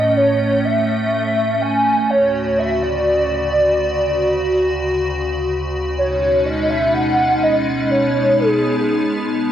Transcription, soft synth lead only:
Already playing: D#5
0.17 C#5
0.65 E5
1.13 E5
1.62 G#5
2.10 C#5
2.58 E5
2.83 D5
5.98 C#5
6.46 D#5
6.70 E5
6.94 F#5
7.43 D#5
7.91 C#5
8.39 G#4

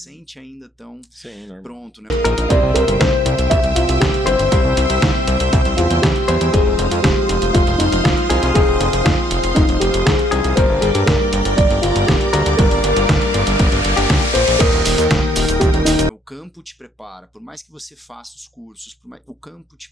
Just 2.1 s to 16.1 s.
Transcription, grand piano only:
Already playing: A#4
2.49 D5
2.74 A#4
2.99 C5
3.50 E5
3.75 F4
4.00 G4
4.25 C5
5.77 F4
6.02 G4
6.52 G#4
7.03 G4
7.53 F4
7.78 D#4
8.03 F4
8.54 G#4
9.04 F4
9.55 D#4
9.80 G4
10.05 G#4
10.56 C5
10.81 G#4
11.06 A#4
11.56 D5
11.82 F4
12.07 G4
12.57 A#4
14.34 C5
14.59 A#4
15.60 G4
15.85 D#4

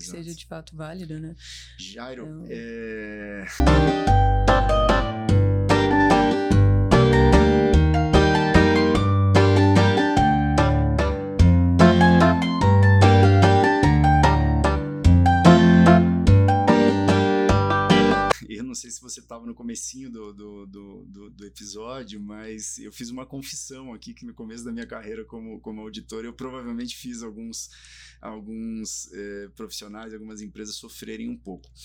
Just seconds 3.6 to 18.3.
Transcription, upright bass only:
Already playing: C2
4.07 G1
5.29 G1
6.51 G1
6.91 C2
7.32 D2
7.73 D#2
8.13 D#2
8.54 F2
8.94 G2
10.17 D2
11.39 F2
12.61 G2
13.83 D2
15.05 F2
16.27 G2
17.50 G1

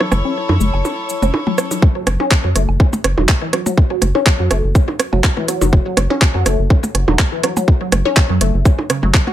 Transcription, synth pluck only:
0.01 F#3
0.25 C#4
0.49 F#3
0.60 A3
1.22 C#4
1.47 F#3
1.58 C#4
1.71 F#3
1.96 F#3
2.20 C#4
2.44 F#3
2.56 A3
3.18 F#3
3.42 E3
3.53 F#3
3.66 F#3
3.91 F#3
4.15 C#4
4.40 F#3
4.51 A3
5.13 F#3
5.37 E3
5.48 F#3
5.62 F#3
5.86 F#3
6.10 C#4
6.35 F#3
6.46 A3
7.08 F#3
7.32 E3
7.43 F#3
7.57 F#3
7.81 F#3
8.05 C#4
8.30 F#3
8.41 A3
8.90 C#3
9.03 F#3
9.27 F#4

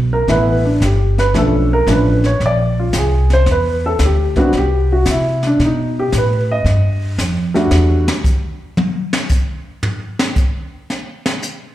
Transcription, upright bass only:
Already playing: B1
0.28 A1
0.80 G1
1.34 B1
1.87 A1
2.40 A#1
2.93 C2
3.46 E2
4.00 D2
4.53 C2
5.06 C3
5.59 B2
6.13 A2
6.65 G2
7.18 F2
7.71 E2

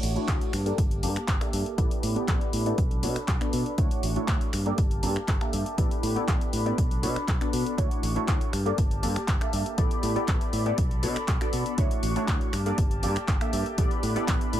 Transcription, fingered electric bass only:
0.03 A1
0.16 muted fingered electric bass stroke
0.28 D2
0.53 G2
0.78 G1
1.03 G2
1.16 muted fingered electric bass stroke
1.28 G1
1.53 G2
1.78 A1
2.03 A2
2.16 muted fingered electric bass stroke
2.28 A1
2.53 A2
2.78 B1
3.03 B2
3.16 muted fingered electric bass stroke
3.28 B1
3.53 B2
3.78 D2
4.03 A1
4.16 muted fingered electric bass stroke
4.28 D2
4.53 G2
4.78 G1
5.03 G2
5.16 muted fingered electric bass stroke
5.28 G1
5.53 G2
5.78 A1
6.03 A2
6.16 muted fingered electric bass stroke
6.28 A1
6.53 A2
6.78 B1
7.03 B2
7.16 muted fingered electric bass stroke
7.28 B1
7.53 B2
7.78 D2
8.03 A1
8.16 muted fingered electric bass stroke
8.28 D2
8.53 G2
8.78 G1
9.03 G2
9.16 muted fingered electric bass stroke
9.28 G1
9.53 G2
9.78 A1
10.03 A2
10.16 muted fingered electric bass stroke
10.28 A1
10.53 A2
10.78 B1
11.03 B2
11.16 muted fingered electric bass stroke
11.28 B1
11.53 B2
11.78 D2
12.03 A1
12.16 muted fingered electric bass stroke
12.28 D2
12.53 G2
12.78 G1
13.03 G2
13.16 muted fingered electric bass stroke
13.28 G1
13.53 G2
13.78 A1
14.03 A2
14.16 muted fingered electric bass stroke
14.28 A1
14.53 A2

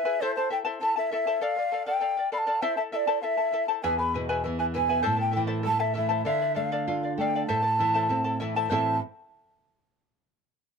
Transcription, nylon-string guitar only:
3.84 E2
4.16 B2
4.46 E3
4.76 B2
5.06 A2
5.37 E3
5.67 A3
5.97 E3
6.26 D3
6.56 A3
6.88 F4
7.18 A3
7.49 A2
7.80 E3
8.10 C4
8.42 E3
8.70 A2 E3 C4 E4 A4 E5

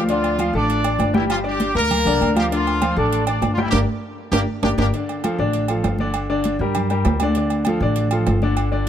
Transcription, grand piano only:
0.09 D3 D4 D5
0.39 F3 F4 F5
0.55 A3 A4 A5
0.84 D4 D5 D6
1.14 G3 G4 G5
1.44 D4 D5 D6
1.75 A#3 A#4 A#5
2.06 D3 D4 D5
2.35 F3 F4 F5
2.51 D3 D4 D5
2.82 F3 F4 F5
2.97 A3 A4 A5
3.27 D4 D5 D6
3.58 G3 G4 G5
3.72 D4 G4 A#4
4.33 D4 G4 A#4
4.64 D4 G4 A#4
4.79 D4 G4 A#4
4.94 D3 D4 D5
5.24 F3 F4 A4
5.39 D3 D4 D5
5.69 F3 F4 A4
6.00 D3 D4 D5
6.29 D3 D4 D5
6.61 G3 G4 A#4
6.91 G3 G4 A#4
7.22 D3 D4 D5
7.37 D3 D4 D5
7.67 F3 F4 A4
7.82 D3 D4 D5
8.12 F3 F4 A4
8.43 D3 D4 D5
8.72 D3 D4 D5

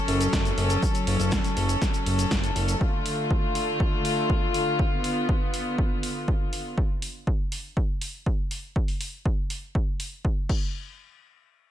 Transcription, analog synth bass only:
0.08 F#1
0.33 F#1
0.58 F#1
1.07 F#1
1.20 F#1
1.57 F#1
2.06 F#1
2.31 F#1
2.56 F#1

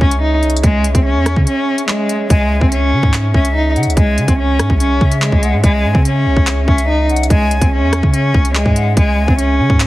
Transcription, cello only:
0.01 C#4
0.22 D#4
0.64 G#3
0.95 C4
1.05 C#4
1.47 C#4
1.88 G#3
2.30 G#3
2.62 C4
2.72 C#4
3.34 C#4
3.55 D#4
3.97 G#3
4.28 C4
4.39 C#4
4.81 C#4
5.22 G#3
5.64 G#3
5.95 C4
6.05 C#4
6.68 C#4
6.89 D#4
7.30 G#3
7.62 C4
7.72 C#4
8.13 C#4
8.55 G#3
8.97 G#3
9.28 C4
9.38 C#4

